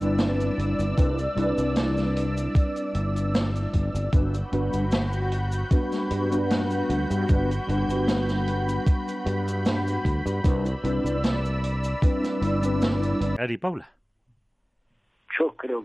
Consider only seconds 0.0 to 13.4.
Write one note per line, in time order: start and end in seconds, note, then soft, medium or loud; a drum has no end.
0.00 0.49 G1 medium
0.00 0.92 G3 loud
0.00 0.93 C4 medium
0.00 0.93 D4 medium
0.00 0.94 E4 medium
0.00 0.94 B4 loud
0.00 4.09 D5 medium
0.00 0.94 B5 medium
0.00 4.09 E6 loud
0.00 closed hi-hat medium
0.00 cabasa medium
0.19 snare loud
0.19 closed hi-hat medium
0.19 cabasa medium
0.40 closed hi-hat medium
0.40 cabasa soft
0.58 0.73 G1 medium
0.58 closed hi-hat medium
0.79 0.92 G1 loud
0.79 closed hi-hat medium
0.79 cabasa medium
0.97 1.26 C2 loud
0.97 1.17 G3 loud
0.97 1.17 C4 medium
0.97 1.17 D4 medium
0.97 1.18 E4 medium
0.97 1.18 B4 loud
0.97 kick loud
0.97 closed hi-hat medium
0.97 cabasa medium
1.19 closed hi-hat soft
1.19 cabasa soft
1.35 1.52 C2 loud
1.35 4.08 G3 medium
1.35 4.08 C4 medium
1.35 4.09 D4 medium
1.35 4.09 E4 medium
1.35 4.09 B4 loud
1.35 closed hi-hat medium
1.58 2.47 C2 loud
1.58 closed hi-hat medium
1.58 cabasa medium
1.76 snare loud
1.76 closed hi-hat loud
1.76 cabasa medium
1.97 snare soft
1.97 cabasa soft
2.17 closed hi-hat loud
2.37 closed hi-hat medium
2.37 cabasa medium
2.55 kick loud
2.55 closed hi-hat medium
2.55 cabasa medium
2.76 closed hi-hat medium
2.76 cabasa soft
2.95 3.65 G1 medium
2.95 closed hi-hat medium
3.16 closed hi-hat medium
3.16 cabasa medium
3.35 snare loud
3.35 closed hi-hat medium
3.35 cabasa medium
3.55 closed hi-hat medium
3.55 cabasa soft
3.74 3.88 G1 medium
3.74 kick medium
3.74 closed hi-hat medium
3.95 4.08 G1 loud
3.95 closed hi-hat medium
3.95 cabasa medium
4.13 4.41 G1 loud
4.13 4.33 G3 medium
4.13 4.33 B3 medium
4.13 4.33 D4 medium
4.13 10.41 F#4 medium
4.13 4.33 F#4 medium
4.13 4.33 B4 loud
4.13 13.37 B5 medium
4.13 10.41 G6 loud
4.13 kick loud
4.13 closed hi-hat medium
4.13 cabasa medium
4.35 closed hi-hat medium
4.35 cabasa soft
4.52 4.67 G1 loud
4.52 4.83 G3 medium
4.52 4.83 B3 medium
4.52 4.83 D4 medium
4.52 4.83 F#4 medium
4.52 4.84 B4 loud
4.52 closed hi-hat medium
4.73 5.62 G1 loud
4.73 closed hi-hat medium
4.73 cabasa medium
4.91 snare loud
4.91 closed hi-hat medium
4.91 cabasa medium
5.13 cabasa soft
5.32 closed hi-hat medium
5.52 closed hi-hat medium
5.52 cabasa medium
5.70 6.26 G3 medium
5.70 6.26 B3 medium
5.70 6.26 D4 medium
5.70 6.27 F#4 medium
5.70 6.27 B4 loud
5.70 kick loud
5.70 closed hi-hat medium
5.70 cabasa medium
5.92 snare soft
5.92 closed hi-hat medium
5.92 cabasa soft
6.10 6.81 G2 medium
6.10 closed hi-hat loud
6.30 7.24 G3 medium
6.30 7.24 B3 medium
6.30 7.25 D4 medium
6.30 7.25 F#4 medium
6.30 7.25 B4 loud
6.30 closed hi-hat medium
6.30 cabasa medium
6.50 snare loud
6.50 closed hi-hat medium
6.50 cabasa medium
6.70 closed hi-hat medium
6.70 cabasa soft
6.89 7.04 D2 medium
6.89 closed hi-hat medium
7.10 7.23 G2 loud
7.10 closed hi-hat medium
7.10 cabasa medium
7.28 7.57 G1 loud
7.28 7.48 G3 loud
7.28 7.49 B3 medium
7.28 7.49 D4 medium
7.28 7.49 F#4 medium
7.28 7.49 B4 loud
7.28 kick loud
7.28 closed hi-hat medium
7.28 cabasa medium
7.51 closed hi-hat medium
7.51 cabasa soft
7.67 7.83 G1 loud
7.67 10.39 G3 medium
7.67 10.40 B3 medium
7.67 10.40 D4 medium
7.67 10.41 F#4 medium
7.67 10.41 B4 loud
7.67 closed hi-hat medium
7.89 8.78 G1 loud
7.89 closed hi-hat medium
7.89 cabasa medium
8.08 snare loud
8.08 closed hi-hat medium
8.08 cabasa medium
8.29 snare soft
8.29 cabasa soft
8.48 closed hi-hat medium
8.69 closed hi-hat medium
8.69 cabasa medium
8.87 kick loud
8.87 closed hi-hat medium
8.87 cabasa medium
9.08 closed hi-hat medium
9.08 cabasa soft
9.26 9.96 G2 medium
9.26 closed hi-hat medium
9.48 closed hi-hat medium
9.48 cabasa medium
9.65 snare loud
9.65 closed hi-hat medium
9.65 cabasa medium
9.87 closed hi-hat medium
9.87 cabasa soft
10.05 10.20 D2 medium
10.05 kick medium
10.05 closed hi-hat medium
10.26 10.39 G2 loud
10.26 closed hi-hat medium
10.26 cabasa medium
10.44 10.73 C2 loud
10.44 10.64 G3 medium
10.44 10.64 C4 medium
10.44 10.65 D4 medium
10.44 10.65 E4 medium
10.44 10.65 B4 loud
10.44 13.37 D5 medium
10.44 13.37 E6 loud
10.44 kick loud
10.44 closed hi-hat medium
10.44 cabasa medium
10.66 closed hi-hat medium
10.66 cabasa soft
10.84 10.99 C2 loud
10.84 11.14 G3 medium
10.84 11.15 C4 medium
10.84 11.15 D4 medium
10.84 11.15 E4 medium
10.84 11.15 B4 medium
10.84 closed hi-hat medium
11.04 11.93 C2 loud
11.04 closed hi-hat medium
11.04 cabasa medium
11.24 snare loud
11.24 closed hi-hat medium
11.24 cabasa medium
11.45 cabasa soft
11.64 closed hi-hat medium
11.84 closed hi-hat medium
11.84 cabasa medium
12.02 12.58 G3 medium
12.02 12.58 C4 medium
12.02 12.58 D4 medium
12.02 12.58 E4 medium
12.02 12.59 B4 loud
12.02 kick loud
12.02 closed hi-hat medium
12.02 cabasa medium
12.24 snare soft
12.24 closed hi-hat medium
12.24 cabasa soft
12.42 13.12 G1 medium
12.42 closed hi-hat medium
12.62 13.37 G3 medium
12.62 13.37 C4 medium
12.62 13.37 D4 medium
12.62 13.37 E4 medium
12.62 13.37 B4 loud
12.62 closed hi-hat medium
12.62 cabasa medium
12.82 snare loud
12.82 closed hi-hat medium
12.82 cabasa medium
13.03 closed hi-hat medium
13.03 cabasa soft
13.21 13.36 G1 medium
13.21 closed hi-hat medium